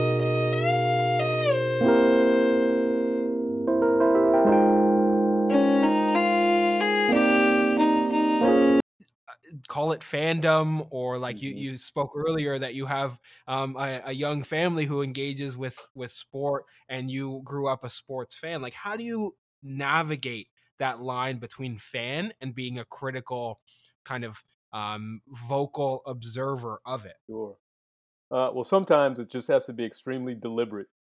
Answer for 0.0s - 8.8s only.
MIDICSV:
0, 0, Header, 1, 3, 480
1, 0, Start_track
1, 0, Tempo, 659341
1, 1337, Time_signature, 4, 2, 24, 8
1, 6409, End_track
2, 0, Start_track
2, 0, Title_t, "Fiddle"
2, 0, Program_c, 0, 110
2, 0, Note_on_c, 0, 75, 88
2, 144, Note_off_c, 0, 75, 0
2, 148, Note_on_c, 0, 75, 87
2, 384, Note_on_c, 0, 77, 93
2, 395, Note_off_c, 0, 75, 0
2, 865, Note_on_c, 0, 75, 91
2, 876, Note_off_c, 0, 77, 0
2, 1108, Note_on_c, 0, 72, 84
2, 1119, Note_off_c, 0, 75, 0
2, 2303, Note_off_c, 0, 72, 0
2, 4003, Note_on_c, 0, 61, 80
2, 4242, Note_on_c, 0, 63, 88
2, 4253, Note_off_c, 0, 61, 0
2, 4476, Note_on_c, 0, 65, 94
2, 4487, Note_off_c, 0, 63, 0
2, 4955, Note_on_c, 0, 68, 86
2, 4966, Note_off_c, 0, 65, 0
2, 5186, Note_off_c, 0, 68, 0
2, 5192, Note_on_c, 0, 67, 100
2, 5636, Note_off_c, 0, 67, 0
2, 5665, Note_on_c, 0, 63, 80
2, 5885, Note_off_c, 0, 63, 0
2, 5905, Note_on_c, 0, 63, 83
2, 6144, Note_on_c, 0, 61, 80
2, 6155, Note_off_c, 0, 63, 0
2, 6409, Note_off_c, 0, 61, 0
2, 6409, End_track
3, 0, Start_track
3, 0, Title_t, "Tine electric piano"
3, 0, Program_c, 1, 4
3, 0, Control_c, 1, 64, 127
3, 0, Note_on_c, 1, 47, 62
3, 0, Note_on_c, 1, 63, 57
3, 0, Note_on_c, 1, 66, 60
3, 0, Note_on_c, 1, 68, 57
3, 0, Note_on_c, 1, 70, 65
3, 1300, Note_off_c, 1, 47, 0
3, 1307, Note_off_c, 1, 63, 0
3, 1313, Note_off_c, 1, 66, 0
3, 1317, Note_on_c, 1, 58, 61
3, 1320, Note_off_c, 1, 68, 0
3, 1327, Note_off_c, 1, 70, 0
3, 1330, Note_on_c, 1, 60, 57
3, 1344, Note_on_c, 1, 64, 54
3, 1347, Control_c, 1, 64, 0
3, 1357, Note_on_c, 1, 67, 55
3, 1370, Note_on_c, 1, 70, 73
3, 1495, Control_c, 1, 64, 127
3, 2517, Note_off_c, 1, 64, 0
3, 2523, Note_off_c, 1, 67, 0
3, 2530, Note_off_c, 1, 70, 0
3, 2676, Note_on_c, 1, 72, 61
3, 2680, Note_on_c, 1, 64, 50
3, 2775, Note_off_c, 1, 72, 0
3, 2777, Note_off_c, 1, 64, 0
3, 2782, Note_on_c, 1, 70, 65
3, 2906, Note_off_c, 1, 70, 0
3, 2914, Note_on_c, 1, 72, 67
3, 2919, Note_on_c, 1, 64, 61
3, 3014, Note_off_c, 1, 72, 0
3, 3017, Note_off_c, 1, 64, 0
3, 3021, Note_on_c, 1, 76, 65
3, 3025, Note_on_c, 1, 67, 51
3, 3145, Note_off_c, 1, 76, 0
3, 3147, Note_off_c, 1, 67, 0
3, 3156, Note_on_c, 1, 79, 59
3, 3163, Note_on_c, 1, 70, 50
3, 3218, Note_off_c, 1, 58, 0
3, 3225, Note_off_c, 1, 60, 0
3, 3238, Note_on_c, 1, 56, 74
3, 3255, Note_on_c, 1, 72, 65
3, 3266, Note_on_c, 1, 63, 66
3, 3267, Control_c, 1, 64, 0
3, 3280, Note_on_c, 1, 65, 65
3, 3284, Note_off_c, 1, 79, 0
3, 3293, Note_on_c, 1, 79, 79
3, 3376, Control_c, 1, 64, 127
3, 3384, Note_off_c, 1, 70, 0
3, 5139, Note_off_c, 1, 56, 0
3, 5147, Note_off_c, 1, 72, 0
3, 5153, Note_off_c, 1, 63, 0
3, 5159, Note_off_c, 1, 65, 0
3, 5160, Note_on_c, 1, 58, 63
3, 5166, Note_off_c, 1, 79, 0
3, 5175, Note_on_c, 1, 60, 56
3, 5186, Control_c, 1, 64, 0
3, 5187, Note_on_c, 1, 74, 60
3, 5202, Note_on_c, 1, 63, 56
3, 5215, Note_on_c, 1, 67, 65
3, 5312, Control_c, 1, 64, 127
3, 6110, Note_off_c, 1, 58, 0
3, 6117, Note_off_c, 1, 60, 0
3, 6122, Note_on_c, 1, 58, 61
3, 6123, Note_off_c, 1, 74, 0
3, 6131, Note_off_c, 1, 63, 0
3, 6134, Note_on_c, 1, 72, 58
3, 6137, Note_off_c, 1, 67, 0
3, 6147, Control_c, 1, 64, 0
3, 6149, Note_on_c, 1, 61, 56
3, 6162, Note_on_c, 1, 65, 58
3, 6176, Note_on_c, 1, 68, 71
3, 6273, Control_c, 1, 64, 127
3, 6409, Note_off_c, 1, 58, 0
3, 6409, Note_off_c, 1, 61, 0
3, 6409, Note_off_c, 1, 65, 0
3, 6409, Note_off_c, 1, 68, 0
3, 6409, Note_off_c, 1, 72, 0
3, 6409, End_track
0, 0, End_of_file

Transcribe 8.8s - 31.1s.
uh, call it fandom or like you, mm-hmm. you spoke earlier that you have um, a, a, young family who engages with with sport and you grew up a sports fan like how do you navigate that line between fan and being a critical kind of um, vocal observer of it. Sure. Uh, well, sometimes it just has to be extremely deliberate.